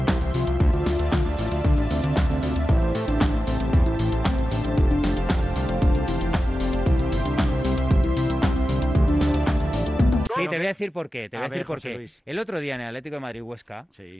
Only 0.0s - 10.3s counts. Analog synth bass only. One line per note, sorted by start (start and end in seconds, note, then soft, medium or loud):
0.08 0.19 C2 loud
0.21 0.32 C2 medium
0.34 0.45 C2 loud
0.47 0.58 C2 medium
0.60 0.71 D2 loud
0.73 0.84 D2 medium
0.86 0.97 D2 medium
0.99 1.10 D2 medium
1.12 1.23 D2 loud
1.25 1.36 D2 medium
1.39 1.49 A1 loud
1.52 1.62 D2 medium
1.65 1.75 D2 loud
1.78 1.88 A1 medium
1.91 2.01 D2 medium
2.04 2.14 D2 medium
2.17 2.27 D2 loud
2.30 2.40 D2 medium
2.43 2.54 D2 loud
2.56 2.67 D2 medium
2.69 2.80 A1 loud
2.82 2.93 A1 medium
2.95 3.06 A2 loud
3.08 3.19 A1 medium
3.21 3.32 A1 loud
3.34 3.45 A1 medium
3.47 3.58 A1 loud
3.60 3.71 A1 medium
3.73 3.84 E2 loud
3.86 3.97 A1 medium
3.99 4.10 A1 loud
4.12 4.23 A1 medium
4.25 4.36 A1 loud
4.39 4.49 A1 medium
4.52 4.62 A1 loud
4.65 4.75 A1 medium
4.78 4.88 F1 loud
4.91 5.01 F1 medium
5.04 5.14 F1 loud
5.17 5.27 F1 medium
5.30 5.40 F1 loud
5.43 5.54 F1 medium
5.56 5.67 C2 medium
5.69 5.80 F1 medium
5.82 5.93 F1 loud
5.95 6.06 C2 medium
6.08 6.19 F1 medium
6.21 6.32 F1 medium
6.34 6.45 F1 loud
6.47 6.58 F1 medium
6.60 6.71 F1 loud
6.73 6.84 F1 medium
6.86 6.97 C2 loud
6.99 7.10 C2 medium
7.12 7.23 G1 loud
7.25 7.36 C2 medium
7.39 7.49 C2 loud
7.52 7.62 C2 medium
7.65 7.75 C2 medium
7.78 7.88 C2 medium
7.91 8.01 G1 loud
8.04 8.14 C2 medium
8.17 8.27 C2 loud
8.30 8.40 C2 medium
8.43 8.54 C2 loud
8.56 8.67 C2 medium
8.69 8.80 C2 loud
8.82 8.93 C2 medium
8.95 9.06 D2 loud
9.08 9.19 D2 medium
9.21 9.32 D2 loud
9.34 9.45 D2 medium
9.47 9.58 D2 loud
9.60 9.71 D2 medium
9.73 9.84 A1 loud
9.86 9.97 D2 medium
9.99 10.10 G1 loud
10.12 10.23 D2 medium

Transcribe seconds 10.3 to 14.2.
Sí, te voy a decir por qué, te voy a, decir por qué. El otro día en el Atlético de Madrid Huesca,